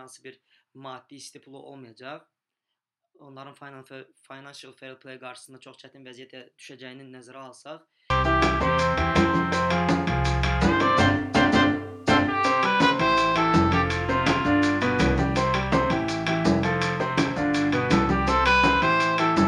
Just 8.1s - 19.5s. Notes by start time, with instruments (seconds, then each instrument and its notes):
Already playing: upright bass C2, trumpet G4
8.24 grand piano E3 E4 G4, trumpet G4, high conga, maracas
8.42 high conga, high timbale, low timbale, maracas
8.60 upright bass E2, grand piano C3 C4 C5, trumpet G4, high conga, maracas
8.79 trumpet C4, high conga, high timbale, maracas
8.97 upright bass E2, grand piano E3 E4 G4, high conga, high timbale, maracas
9.15 upright bass F2, grand piano C3 C4 C5, high conga, high timbale, low timbale, maracas
9.34 high conga, maracas
9.52 grand piano C3 C4 C5, high conga, high timbale, maracas
9.70 grand piano F3 F4 G#4, high conga, high timbale, maracas
9.89 high conga, low timbale, maracas
10.07 upright bass C2, grand piano F3 F4 G#4, high conga, high timbale, maracas
10.25 high conga, high timbale, maracas
10.43 grand piano F3 F4 G#4, high conga, high timbale, maracas
10.61 upright bass G1, trumpet C5, high conga, low timbale, maracas
10.80 grand piano C3 C4 C5, trumpet D5, high timbale, maracas
10.98 upright bass G1, grand piano D4 F4 G4, trumpet C5, low conga, high timbale, maracas
11.34 upright bass G1, grand piano D4 F4 G4, trumpet C5, low conga, high timbale, maracas
11.52 upright bass G1, grand piano D4 F4 G4, trumpet C5, low conga, high timbale, maracas
12.07 upright bass G1, grand piano D4 F4 G4, trumpet A4 C5, low conga, high timbale, maracas
12.28 trumpet G4
12.44 grand piano C3 C4 C5, high conga, high timbale, maracas
12.62 grand piano G3 G4, trumpet B4, high conga, high timbale, maracas
12.80 grand piano C3 C4 C5, trumpet B4, high conga, low timbale, maracas
12.99 upright bass A1, grand piano E3 E4 G4, trumpet C5, high conga, high timbale, maracas
13.17 high conga, high timbale, maracas
13.35 grand piano E3 E4 G4, trumpet A4, high conga, high timbale, maracas
13.54 upright bass F1, high conga, low timbale, maracas
13.72 grand piano F3 F4 A4, trumpet G4, high conga, high timbale, maracas
13.90 trumpet F4, high conga, high timbale, maracas
14.08 grand piano C3 C4 C5, high conga, maracas
14.26 high conga, high timbale, low timbale, maracas
14.45 upright bass G1, grand piano D3 D4 F4, high conga, maracas
14.63 high conga, high timbale, maracas
14.81 grand piano B2 B3 B4, high conga, high timbale, maracas
14.99 upright bass C2, high conga, high timbale, low timbale, maracas
15.17 grand piano G3 G4, high conga, maracas
15.36 grand piano C3 C4 C5, high timbale, maracas
15.54 grand piano G3 G4, high conga, high timbale, maracas
15.72 grand piano C3 C4 C5, high conga, low timbale, maracas
15.90 upright bass A1, grand piano E3 E4 G4, high conga, high timbale, maracas
16.08 high conga, high timbale, maracas
16.27 grand piano E3 E4 G4, high conga, high timbale, maracas
16.45 upright bass F1, high conga, low timbale, maracas
16.63 grand piano F3 F4 A4, high timbale, maracas
16.82 high conga, high timbale, maracas
17.00 grand piano C3 C4 C5, high conga, maracas
17.18 high conga, high timbale, low timbale, maracas
17.36 upright bass G1, grand piano D3 D4 F4, high conga, maracas
17.54 high conga, high timbale, maracas
17.72 grand piano B2 B3 B4, high conga, high timbale, maracas
17.90 upright bass C2, trumpet A4, high conga, high timbale, low timbale, maracas
18.09 grand piano G3 G4, trumpet G4, high conga, maracas
18.27 grand piano C3 C4 C5, trumpet A4, high conga, high timbale, maracas
18.45 grand piano G3 G4, trumpet B4, high conga, high timbale, maracas
18.63 grand piano C3 C4 C5, high conga, low timbale, maracas
18.82 upright bass A1, grand piano E3 E4 G4, trumpet C5, high conga, high timbale, maracas
19.00 high conga, high timbale, maracas
19.18 grand piano E3 E4 G4, trumpet A4, high conga, high timbale, maracas
19.36 upright bass F1, trumpet A4, high conga, low timbale, maracas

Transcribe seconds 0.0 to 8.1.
hansı bir maddi stipulu olmayacaq. Onların financial fair play qarşısında çox çətin vəziyyətə düşəcəyini nəzərə alsaq,